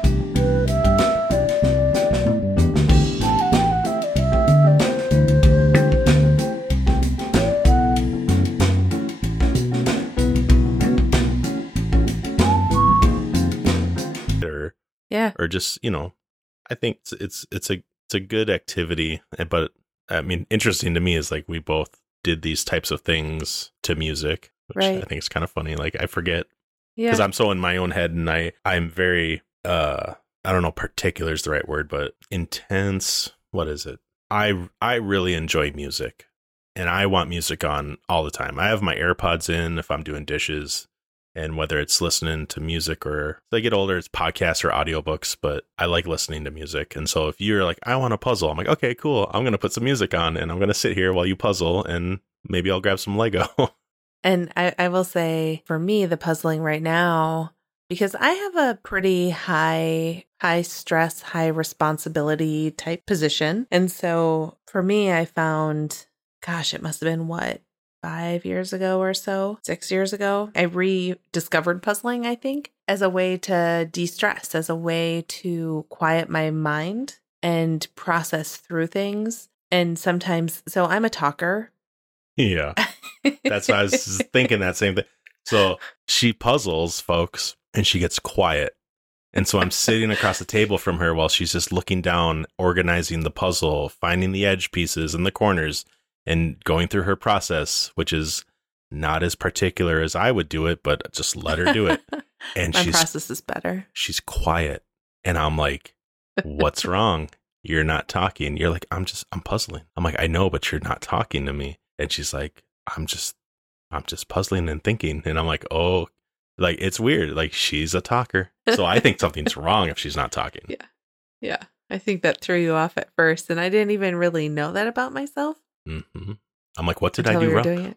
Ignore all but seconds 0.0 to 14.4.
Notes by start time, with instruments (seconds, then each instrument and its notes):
0.03 fingered electric bass C2, tine electric piano B2 E3 A3 D4 G4, muted clean electric guitar stroke, kick, hi-hat pedal, ride
0.20 muted clean electric guitar stroke
0.34 fingered electric bass C2, clean electric guitar E3 B3 D4 G4, flute B4, ride
0.67 flute E5, muted clean electric guitar stroke, hi-hat pedal, ride
0.84 fingered electric bass G2, clean electric guitar B3 D4 G4, kick, ride
0.98 muted clean electric guitar stroke, snare, ride, high conga
1.15 muted fingered electric bass stroke, muted clean electric guitar stroke
1.30 fingered electric bass B1, clean electric guitar E3 B3 D4 G4, flute D5, hi-hat pedal, ride
1.46 muted clean electric guitar stroke, muted fingered electric bass stroke, snare, ride
1.62 fingered electric bass C2, snare, muted conga, high conga
1.78 muted clean electric guitar stroke
1.93 clean electric guitar E3 B3 D4 G4, snare, hi-hat pedal, muted conga
2.10 fingered electric bass B1, muted clean electric guitar stroke, snare
2.25 fingered electric bass A2, mid tom, high conga
2.42 fingered electric bass G2
2.56 fingered electric bass E2, tine electric piano B2 E3 A3 D4 G4, muted clean electric guitar stroke, floor tom, hi-hat pedal
2.74 fingered electric bass D2, muted clean electric guitar stroke, snare
2.88 fingered electric bass D2, tine electric piano B2 E3 A3 D4 G4, clean electric guitar E3 A3 C4 G4, kick, crash
3.05 muted clean electric guitar stroke
3.20 fingered electric bass A1, clean electric guitar E3 A3 C4 G4, flute A5, snare, hi-hat pedal, ride, muted conga
3.37 muted clean electric guitar stroke, ride
3.41 flute F#5
3.52 fingered electric bass A1, snare, ride, high conga
3.56 flute G5
3.69 flute F#5, muted clean electric guitar stroke
3.83 clean electric guitar E3 A3 C4 G4, flute E5, hi-hat pedal, ride
4.01 flute D5, muted clean electric guitar stroke, ride
4.15 fingered electric bass C2, flute E5, muted clean electric guitar stroke, ride, muted conga
4.32 clean electric guitar E3 A3 C4 G4, kick
4.47 fingered electric bass D3, muted clean electric guitar stroke, hi-hat pedal, ride, high conga
4.64 clean electric guitar A3 C4 G4, flute D5
4.79 clean electric guitar E3 A3 C4 G4, flute C5, snare, ride, muted conga, high conga
4.96 muted clean electric guitar stroke, snare
5.11 fingered electric bass D2, tine electric piano B2 E3 A3 D4 E4, muted clean electric guitar stroke, hi-hat pedal, ride
5.28 fingered electric bass D2, ride
5.43 fingered electric bass D2, tine electric piano B2 E3 A3 D4 G4, kick, ride
5.59 muted clean electric guitar stroke
5.74 fingered electric bass D3, clean electric guitar E3 A3 C4 G4, hi-hat pedal, ride, muted conga, low conga
5.91 muted clean electric guitar stroke, kick
6.06 fingered electric bass D2, snare, ride, high conga
6.23 muted clean electric guitar stroke
6.38 clean electric guitar E3 A3 C4 G4, hi-hat pedal, ride
6.55 muted clean electric guitar stroke
6.69 fingered electric bass C2, muted clean electric guitar stroke, ride, muted conga
6.87 clean electric guitar E3 A3 C4 G4, kick, snare
7.01 muted clean electric guitar stroke, hi-hat pedal, ride, high conga
7.18 clean electric guitar A3 C4 G4, snare, ride
7.33 fingered electric bass A1, clean electric guitar E3 A3 C4 G4, flute D5, snare, ride, muted conga, high conga
7.49 muted clean electric guitar stroke
7.64 fingered electric bass B1, tine electric piano C#3 F#3 B3 E4 A4, flute F#5, muted clean electric guitar stroke, kick, hi-hat pedal, ride
7.96 ride, muted conga
8.13 muted clean electric guitar stroke, muted fingered electric bass stroke
8.28 fingered electric bass F#2, clean electric guitar E3 A3 C#4 F#4, snare, hi-hat pedal, ride, muted conga
8.45 muted clean electric guitar stroke, ride
8.59 fingered electric bass F#2, snare, ride, high conga
8.77 muted clean electric guitar stroke
8.91 clean electric guitar E3 A3 C#4 F#4, hi-hat pedal, ride
9.09 muted clean electric guitar stroke, ride
9.23 fingered electric bass A1, muted clean electric guitar stroke, ride, muted conga
9.40 clean electric guitar E3 A3 C#4 F#4, kick, snare
9.55 fingered electric bass B2, muted clean electric guitar stroke, hi-hat pedal, ride, high conga
9.72 clean electric guitar A3 C#4 F#4, snare
9.85 clean electric guitar E3 A3 C#4 F#4, snare, ride, muted conga, high conga
10.03 muted clean electric guitar stroke
10.17 fingered electric bass B1, tine electric piano C#3 F#3 B3 E4 B4, muted clean electric guitar stroke, hi-hat pedal, ride
10.34 fingered electric bass B1, ride
10.48 fingered electric bass B1, tine electric piano C#3 F#3 B3 E4 F#4, kick, ride, muted conga
10.66 muted clean electric guitar stroke
10.80 fingered electric bass B2, clean electric guitar E3 A3 C#4 F#4, hi-hat pedal, ride, muted conga, low conga
10.98 muted clean electric guitar stroke, kick
11.12 fingered electric bass B1, snare, ride, high conga
11.29 muted clean electric guitar stroke
11.43 clean electric guitar E3 A3 C#4 F#4, hi-hat pedal, ride
11.61 muted clean electric guitar stroke
11.75 fingered electric bass A1, muted clean electric guitar stroke, ride, muted conga
11.92 clean electric guitar E3 A3 C#4 F#4, kick
12.07 muted clean electric guitar stroke, hi-hat pedal, ride, high conga
12.23 clean electric guitar A3 C#4 F#4, muted fingered electric bass stroke, ride
12.38 fingered electric bass F#2, clean electric guitar E3 A3 C#4 F#4, flute A5, snare, ride, high conga
12.56 muted clean electric guitar stroke, high conga
12.70 fingered electric bass G#1, tine electric piano C#3 F#3 B3 E4 B4, muted clean electric guitar stroke, hi-hat pedal, ride, low conga
12.74 flute C#6
12.88 fingered electric bass A1, low conga
13.01 fingered electric bass A#1, tine electric piano C3 F3 A#3 D#4 G#4, clean electric guitar D#3 G#3 C4 F4, kick, ride, muted conga
13.18 muted clean electric guitar stroke, muted fingered electric bass stroke
13.33 fingered electric bass F2, clean electric guitar D#3 G#3 C4 F4, hi-hat pedal, ride, muted conga
13.50 muted clean electric guitar stroke, ride
13.65 fingered electric bass F2, snare, ride, high conga
13.82 muted clean electric guitar stroke
13.96 clean electric guitar D#3 G#3 C4 F4, hi-hat pedal, ride
14.13 muted clean electric guitar stroke, snare, ride
14.28 fingered electric bass G#1, muted clean electric guitar stroke, ride, muted conga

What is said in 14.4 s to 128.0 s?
Or Yeah. or just you know i think it's it's it's a it's a good activity but i mean interesting to me is like we both did these types of things to music which i think is kind of funny like i forget Yeah. because i'm so in my own head and i i'm very uh i don't know particular is the right word but intense what is it i i really enjoy music and i want music on all the time i have my airpods in if i'm doing dishes and whether it's listening to music or as I get older, it's podcasts or audiobooks, but I like listening to music. And so if you're like, I want a puzzle, I'm like, okay, cool. I'm going to put some music on and I'm going to sit here while you puzzle and maybe I'll grab some Lego. And I, I will say for me, the puzzling right now, because I have a pretty high, high stress, high responsibility type position. And so for me, I found, gosh, it must have been what, five years ago or so, six years ago, I rediscovered puzzling, I think, as a way to de stress, as a way to quiet my mind and process through things. And sometimes, so I'm a talker. yeah. That's why I was thinking that same thing. So she puzzles, folks, and she gets quiet. And so I'm sitting across the table from her while she's just looking down, organizing the puzzle, finding the edge pieces and the corners, and going through her process, which is not as particular as I would do it, but just let her do it. And My process is better. she's quiet. And I'm like, What's wrong? You're not talking. You're like, I'm just I'm puzzling. I'm like, I know, but you're not talking to me. And she's like, I'm just I'm just puzzling and thinking. And I'm like, oh like it's weird. Like she's a talker. So I think something's wrong if she's not talking. Yeah. Yeah. I think that threw you off at first, and I didn't even really know that about myself. hmm I'm like, what did Until I do wrong?